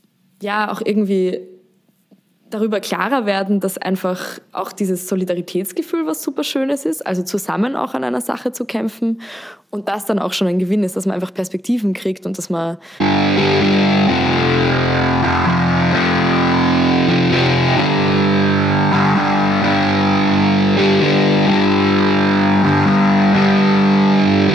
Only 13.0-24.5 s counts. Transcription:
13.00 13.36 G2 medium
13.00 13.37 D3 medium
13.00 13.36 G3 medium
13.37 13.59 G2 medium
13.37 13.60 D3 medium
13.37 13.59 G3 medium
13.60 14.05 G2 medium
13.60 14.06 D3 medium
13.60 14.07 G3 medium
14.07 15.22 F2 medium
14.07 15.22 C3 medium
14.07 15.21 F3 loud
15.23 15.44 F2 medium
15.23 15.46 C3 medium
15.23 15.45 F3 medium
15.45 15.91 F2 medium
15.45 15.92 C3 medium
15.45 15.92 F3 medium
15.92 17.06 F2 medium
15.92 17.07 C3 medium
15.92 17.07 F3 loud
17.08 17.29 F2 medium
17.08 17.30 C3 medium
17.08 17.30 F3 medium
17.30 17.76 F2 medium
17.30 17.76 C3 medium
17.30 17.77 F3 medium
17.77 18.94 G2 medium
17.77 18.92 D3 medium
17.77 18.92 G3 loud
18.92 19.15 G2 medium
18.92 19.15 D3 medium
18.92 19.18 G3 medium
19.15 19.61 G2 medium
19.15 19.62 D3 medium
19.15 19.64 G3 medium
19.61 20.79 G2 medium
19.61 20.77 D3 medium
19.61 20.77 G3 loud
20.78 21.00 G2 medium
20.78 21.00 D3 medium
20.78 21.03 G3 medium
21.01 21.47 G2 medium
21.01 21.47 D3 medium
21.01 21.49 G3 medium
21.47 22.65 G2 medium
21.47 22.63 D3 loud
21.47 22.63 G3 loud
22.64 22.85 G2 medium
22.64 22.86 D3 medium
22.64 22.88 G3 medium
22.86 23.33 G2 medium
22.86 23.32 D3 medium
22.86 23.35 G3 medium
23.33 24.51 G2 medium
23.33 24.48 D3 medium
23.33 24.48 G3 medium
24.48 24.54 G2 medium
24.48 24.54 D3 medium
24.48 24.54 G3 medium

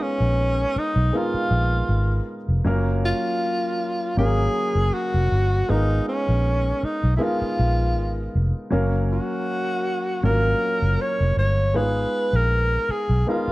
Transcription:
0.00 0.84 G#3 medium
0.00 0.84 B3 medium
0.00 0.80 C#4 medium
0.00 0.85 D#4 medium
0.00 0.85 F4 medium
0.00 0.85 A#4 medium
0.20 0.64 A#1 medium
0.76 1.19 D#4 medium
0.76 muted fingered electric bass stroke soft
0.96 1.10 B1 medium
1.13 2.35 G#3 medium
1.13 2.35 B3 medium
1.13 2.36 D#4 medium
1.13 2.36 F4 medium
1.13 2.36 A#4 medium
1.17 2.30 F4 medium
1.34 muted fingered electric bass stroke soft
1.51 1.81 A#1 medium
1.89 2.19 G#1 medium
2.48 2.62 F1 medium
2.65 3.11 F#1 medium
2.65 3.87 F#3 medium
2.65 3.87 A#3 medium
2.65 3.87 C#4 medium
2.65 3.88 F4 medium
2.65 3.88 A#4 medium
3.05 4.14 F4 loud
4.17 4.47 G#1 medium
4.17 5.39 F#3 medium
4.17 5.39 A#3 medium
4.17 5.39 C#4 medium
4.17 4.95 G#4 loud
4.17 5.40 A#4 medium
4.17 5.40 F5 medium
4.75 4.89 F#1 medium
4.94 5.71 F#4 medium
5.14 5.28 F1 medium
5.32 5.61 G1 medium
5.69 5.99 G#1 medium
5.69 6.90 G#3 medium
5.69 6.90 B3 medium
5.69 6.07 D#4 medium
5.69 6.91 D#4 medium
5.69 6.91 F4 medium
5.69 6.91 A#4 medium
6.08 6.86 C#4 medium
6.29 6.72 A#1 medium
6.83 7.15 D#4 medium
6.83 muted fingered electric bass stroke soft
7.04 7.17 B1 medium
7.16 8.41 G#3 medium
7.16 8.41 B3 medium
7.16 8.41 D#4 medium
7.16 7.25 E4 medium
7.20 8.42 F4 medium
7.20 8.36 F4 medium
7.20 8.42 A#4 medium
7.42 muted fingered electric bass stroke soft
7.59 7.98 A#1 medium
7.98 8.27 G#1 medium
8.35 8.51 F1 medium
8.71 9.18 F#1 medium
8.71 9.93 F#3 medium
8.71 9.93 A#3 medium
8.71 9.93 C#4 medium
8.71 9.94 A#4 medium
8.71 9.94 F5 medium
9.12 10.21 F#4 medium
10.23 10.53 G#1 medium
10.23 11.45 F#3 medium
10.23 11.45 A#3 medium
10.23 11.45 C#4 medium
10.23 11.46 F4 medium
10.23 11.03 A#4 medium
10.23 11.46 A#4 medium
10.82 10.96 F#1 medium
11.01 11.38 C#5 loud
11.21 11.34 F1 medium
11.37 11.75 G1 medium
11.37 11.78 C#5 medium
11.74 12.05 G#1 medium
11.74 12.96 G#3 medium
11.74 12.96 B3 medium
11.74 12.97 D#4 medium
11.74 12.97 F4 medium
11.74 12.97 G#4 medium
11.74 12.37 B4 loud
12.33 12.77 A#1 medium
12.33 12.93 A#4 medium
12.89 13.28 G#4 medium
12.89 muted fingered electric bass stroke soft
13.09 13.23 B1 medium
13.27 13.51 G#3 medium
13.27 13.51 B3 medium
13.27 13.51 D#4 medium
13.27 13.51 F4 medium
13.27 13.51 A#4 medium
13.48 muted fingered electric bass stroke soft

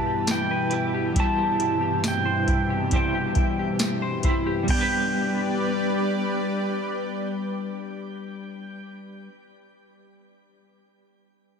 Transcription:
0.00 1.12 G2 medium
0.00 4.64 B2 medium
0.00 0.29 E3 medium
0.00 2.89 E3 medium
0.00 4.65 E3 medium
0.00 1.11 G3 medium
0.00 1.16 G3 loud
0.00 0.73 E4 medium
0.00 0.71 G4 medium
0.00 0.51 B4 medium
0.00 0.69 B4 medium
0.00 1.12 B4 loud
0.00 0.32 A5 loud
0.06 0.94 G4 medium
0.27 3.79 E3 medium
0.27 1.19 G5 loud
0.27 snare loud
0.27 closed hi-hat medium
0.27 tambourine medium
0.51 2.25 B4 medium
0.70 1.59 E4 medium
0.70 1.16 E4 medium
0.70 1.16 G4 medium
0.70 1.15 B4 medium
0.70 closed hi-hat medium
0.94 1.37 G4 medium
1.14 4.65 G2 medium
1.14 4.65 C3 medium
1.14 4.64 G3 loud
1.14 2.92 G3 medium
1.14 2.91 E4 medium
1.14 kick loud
1.14 closed hi-hat medium
1.18 2.93 G4 medium
1.18 2.93 C5 loud
1.18 2.08 A5 loud
1.37 1.80 G4 medium
1.60 2.46 E4 medium
1.60 closed hi-hat medium
1.81 2.70 G4 medium
2.04 snare loud
2.04 closed hi-hat medium
2.04 tambourine medium
2.08 2.95 G5 loud
2.25 4.01 C5 medium
2.47 3.36 E4 medium
2.47 kick medium
2.47 closed hi-hat medium
2.70 3.14 G4 medium
2.91 4.63 G3 medium
2.91 4.24 E4 medium
2.91 4.25 G4 medium
2.91 4.23 C5 medium
2.91 kick loud
2.91 closed hi-hat medium
2.96 4.22 G5 medium
3.15 3.59 G4 medium
3.35 4.24 E4 medium
3.35 kick loud
3.35 closed hi-hat medium
3.59 4.46 G4 medium
3.79 snare loud
3.79 closed hi-hat medium
3.79 tambourine medium
4.02 4.77 C5 medium
4.23 4.74 E4 medium
4.23 4.69 G4 medium
4.23 4.68 C5 medium
4.23 kick medium
4.23 closed hi-hat medium
4.27 4.70 E4 medium
4.46 4.78 G4 medium
4.63 9.27 G3 medium
4.63 9.28 G3 medium
4.68 8.97 G3 medium
4.68 9.33 B3 medium
4.68 8.98 G4 medium
4.68 8.97 B4 medium
4.68 8.98 D5 loud
4.68 8.98 G5 loud
4.68 kick loud
4.68 crash medium
4.73 9.36 D4 loud
4.73 9.38 D4 medium
4.73 9.40 G4 loud
4.78 9.42 G4 medium
4.78 9.44 B4 loud
4.83 9.47 B4 medium

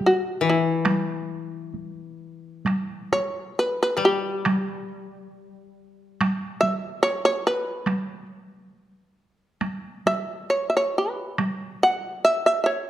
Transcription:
0.01 taiko high soft
0.06 0.43 F#4 medium
0.41 3.10 E3 medium
0.49 1.72 E4 medium
0.85 taiko rim medium
0.85 taiko high medium
1.74 taiko high soft
2.66 taiko rim medium
2.66 taiko high medium
3.12 3.54 C#5 medium
3.12 taiko high soft
3.59 3.79 B4 medium
3.83 3.95 B4 medium
3.97 6.59 G3 medium
3.97 4.02 B4 medium
4.05 4.88 G4 medium
4.46 taiko rim medium
4.46 taiko high medium
6.21 taiko rim medium
6.21 taiko high medium
6.61 7.00 E5 loud
6.61 taiko high soft
7.03 7.22 C#5 loud
7.25 7.44 C#5 loud
7.47 8.26 B4 medium
7.86 taiko rim medium
7.86 taiko high medium
9.61 taiko rim medium
9.61 taiko high medium
10.06 10.48 E5 loud
10.06 taiko high soft
10.50 10.66 C#5 medium
10.70 10.74 E5 medium
10.77 10.96 C#5 medium
10.98 11.37 B4 medium
11.38 taiko rim medium
11.38 taiko high medium
11.83 12.23 F#5 loud
12.25 12.45 E5 loud
12.46 12.61 E5 medium
12.64 12.89 C#5 medium
12.64 12.70 E5 medium

